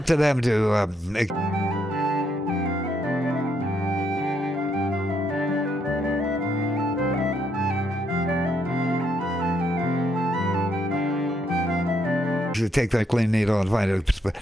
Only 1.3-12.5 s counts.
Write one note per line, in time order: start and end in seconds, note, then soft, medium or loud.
1.30 1.82 G2 loud
1.30 1.41 F3 medium
1.30 1.78 C4 medium
1.30 1.79 C4 medium
1.30 3.03 D4 medium
1.30 2.72 E4 medium
1.30 2.84 F4 medium
1.30 1.52 G4 medium
1.30 1.71 G4 soft
1.30 2.85 A4 medium
1.30 1.51 A5 loud
1.34 2.53 G3 medium
1.34 1.91 A4 medium
1.52 2.47 G4 medium
1.52 1.73 G5 loud
1.71 1.91 D4 soft
1.71 1.91 G4 soft
1.71 1.91 B4 medium
1.71 4.46 B4 medium
1.71 1.91 B5 medium
1.89 2.38 D3 medium
1.89 3.96 D4 soft
1.89 3.97 G4 soft
1.89 4.84 A4 medium
1.89 2.90 B4 medium
1.89 2.21 A5 loud
2.46 2.94 F2 loud
2.46 3.65 F3 medium
2.46 3.60 G4 medium
2.46 2.67 G5 loud
2.46 2.50 A5 loud
2.66 2.90 F4 medium
2.66 2.85 F5 loud
2.83 3.03 C4 medium
2.83 3.30 E4 medium
2.83 3.03 F4 soft
2.83 3.04 A4 medium
2.83 3.05 E5 medium
2.83 2.88 F#5 medium
3.03 3.51 C3 loud
3.03 4.04 C4 medium
3.03 3.21 D4 medium
3.03 5.56 F4 soft
3.03 5.24 A4 medium
3.03 3.22 D5 medium
3.22 5.28 D4 medium
3.22 3.31 D5 medium
3.30 3.46 E4 medium
3.30 3.42 E5 medium
3.40 4.54 F4 medium
3.40 3.48 G5 medium
3.47 3.64 F5 medium
3.60 4.07 G2 loud
3.60 4.72 G3 medium
3.60 4.73 G4 medium
3.60 3.67 A5 medium
3.66 4.55 G5 loud
3.97 4.16 D4 soft
3.97 4.16 G4 soft
3.97 4.16 B4 medium
4.16 4.64 D3 medium
4.16 4.92 D4 medium
4.16 6.52 G4 soft
4.16 6.22 B4 medium
4.54 4.92 F4 medium
4.54 4.74 F5 medium
4.73 5.20 G2 loud
4.73 5.09 G3 medium
4.73 7.35 G4 medium
4.73 4.90 G5 loud
4.91 5.29 D4 medium
4.91 5.16 F4 medium
4.91 5.11 F5 medium
5.09 5.47 G3 medium
5.09 6.24 E4 medium
5.09 5.32 E5 medium
5.29 5.76 D3 medium
5.29 5.47 D4 medium
5.29 5.67 D4 medium
5.29 5.47 D5 medium
5.47 5.90 G3 medium
5.47 5.86 D4 medium
5.47 5.67 D5 medium
5.65 7.04 B3 medium
5.65 6.24 D4 medium
5.65 5.82 B4 medium
5.83 6.32 D2 medium
5.83 7.03 D3 medium
5.83 6.05 D4 medium
5.83 6.01 D5 loud
6.02 9.37 A3 medium
6.02 8.28 D4 medium
6.02 6.21 D5 medium
6.20 6.38 E5 medium
6.24 6.61 D4 medium
6.24 6.48 E4 medium
6.39 6.88 A2 loud
6.39 6.80 F4 medium
6.39 7.24 F4 medium
6.39 6.78 F5 loud
6.61 9.41 D4 medium
6.77 7.41 F4 medium
6.77 7.54 A4 medium
6.77 6.95 A5 loud
6.96 7.44 C2 loud
6.96 8.15 C3 medium
6.96 9.27 C4 medium
6.96 7.15 C5 medium
7.14 8.15 G3 medium
7.14 8.16 E4 medium
7.14 7.34 E5 loud
7.14 7.19 F#5 medium
7.33 7.73 E4 medium
7.33 7.73 G4 medium
7.33 7.51 G5 medium
7.52 8.01 G2 loud
7.52 7.91 G4 medium
7.52 9.01 A4 medium
7.52 7.72 A5 loud
7.70 8.16 E4 medium
7.70 7.92 G4 medium
7.70 7.87 G5 loud
7.88 10.27 G4 medium
7.88 9.59 G4 medium
7.88 8.06 G5 medium
8.07 8.57 F2 loud
8.07 9.19 F3 medium
8.07 8.54 F4 medium
8.07 8.26 F5 loud
8.27 9.40 C4 medium
8.27 12.02 D4 medium
8.27 8.47 D5 loud
8.45 8.71 E4 medium
8.45 8.84 A4 medium
8.45 8.64 E5 medium
8.64 9.13 C3 medium
8.64 8.78 F4 medium
8.64 9.02 C5 medium
8.64 9.02 F5 loud
8.78 8.89 F4 medium
8.84 9.59 A4 medium
8.90 9.79 F4 medium
9.00 9.39 A4 medium
9.00 9.78 C5 medium
9.00 9.21 A5 loud
9.00 9.05 B5 medium
9.19 9.69 F2 loud
9.19 10.40 F3 medium
9.19 10.34 B4 medium
9.19 9.38 B5 loud
9.38 10.79 C4 medium
9.38 10.15 A4 medium
9.38 9.57 A5 loud
9.38 9.43 B5 loud
9.57 10.71 G4 medium
9.57 9.98 A4 medium
9.57 9.79 G5 medium
9.57 9.62 A5 medium
9.77 10.26 C3 loud
9.77 10.91 F4 medium
9.77 10.17 C5 medium
9.77 9.97 F5 loud
9.98 11.85 A4 medium
10.14 10.53 A4 medium
10.14 10.79 C5 medium
10.14 10.35 A5 loud
10.33 10.82 G2 loud
10.33 11.53 G3 medium
10.33 12.48 B4 medium
10.33 10.55 B5 loud
10.54 12.54 D4 medium
10.54 12.54 A4 medium
10.54 10.70 A5 loud
10.71 11.47 G4 medium
10.71 11.10 B4 medium
10.71 10.89 G5 medium
10.90 11.38 D3 medium
10.90 11.66 F4 medium
10.90 11.29 D5 medium
10.90 11.08 F5 medium
11.10 11.73 B4 medium
11.29 12.54 D5 medium
11.47 11.94 F2 loud
11.47 12.54 F3 medium
11.47 12.54 G4 medium
11.47 11.65 G5 loud
11.67 12.05 C4 medium
11.67 11.93 F4 medium
11.67 11.85 F5 loud
11.85 12.54 E4 medium
11.85 12.23 A4 medium
11.85 12.06 E5 medium
12.03 12.51 C3 medium
12.03 12.41 C4 medium
12.03 12.25 D4 medium
12.03 12.23 D5 loud
12.23 12.54 D4 medium
12.23 12.54 A4 medium
12.23 12.44 D5 medium
12.41 12.54 C4 medium
12.41 12.49 D5 medium
12.48 12.54 C5 medium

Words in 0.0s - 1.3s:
up to them to um,